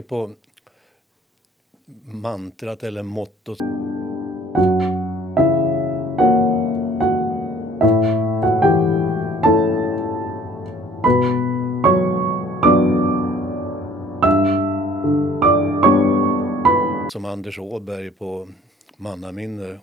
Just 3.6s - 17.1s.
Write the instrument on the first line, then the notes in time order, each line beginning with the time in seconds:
upright piano
Already playing: G2 D3 G3 B3 D4 G4 D5 G5
4.55 F#2 F#4 F#5
5.37 C#3 E4 E5
6.18 A#3 C#4 F#4 F#5
7.00 F#4 F#5
7.81 A2 E4 E5
8.43 F#4 F#5
8.62 E3 G4 G5
9.43 A3 C#4 E4 A4 A5
11.04 B2 B4 B5
11.84 F#3 C#5 C#6
12.63 F#3 B3 D4 D5 D6
14.23 G2 E5 E6
15.04 D3
15.42 D5 D6
15.83 G3 B3 D4 C#5 C#6
16.65 B4 B5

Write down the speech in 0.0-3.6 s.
på mantrat eller mottot